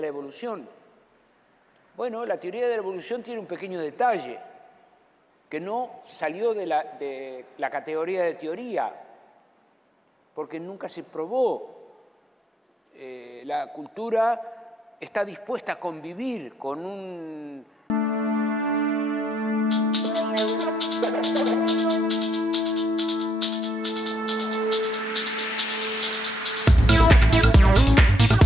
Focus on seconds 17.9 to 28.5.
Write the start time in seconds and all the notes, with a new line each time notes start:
Already playing: A3 D4
19.71 E4, shekere
19.94 shekere
20.04 A3, shekere
20.15 shekere
20.37 shekere
20.47 shekere
20.59 E4, shekere
20.81 shekere
20.91 shekere
21.02 A3, shekere
21.13 A3
21.23 shekere
21.35 C#4, shekere
21.46 A3, shekere
21.57 E4
21.68 shekere
21.78 shekere
21.90 shekere
22.10 shekere
22.21 shekere
22.33 shekere
22.54 shekere
22.66 shekere
22.76 shekere
22.98 shekere
23.08 shekere
23.19 A4, riser, shekere
23.42 shekere
23.52 shekere
23.63 shekere
23.85 shekere
23.96 shekere
24.06 shekere
24.28 shekere
24.39 shekere
24.51 shekere
24.72 shekere
24.83 shekere
24.93 shekere
25.16 shekere
25.26 shekere
25.38 shekere
25.59 shekere
25.70 shekere
25.81 shekere
26.02 shekere
26.12 shekere
26.24 shekere
26.45 shekere
26.56 shekere
26.67 A3, kick, closed hi-hat, impact, high woodblock, shekere
26.78 A1, closed hi-hat
26.89 A2 E4, open hi-hat, high woodblock, shekere
27.00 A1 A3, closed hi-hat, shekere
27.11 A#3, kick, clap, closed hi-hat, shekere
27.22 A1, clap, closed hi-hat, high woodblock
27.33 A1 E4, open hi-hat, shekere
27.43 A1, closed hi-hat, high woodblock, shekere
27.54 G3 E4, kick, closed hi-hat, shekere
27.65 A1, closed hi-hat
27.75 A1 C#4, open hi-hat, high woodblock, shekere
27.87 A1, closed hi-hat, shekere
27.97 A#3, kick, clap, closed hi-hat, high woodblock, shekere
28.09 G1, closed hi-hat
28.20 A1 A#3, open hi-hat, shekere
28.30 A1 A3 G4, closed hi-hat, high woodblock, shekere
28.41 A3, kick, closed hi-hat, shekere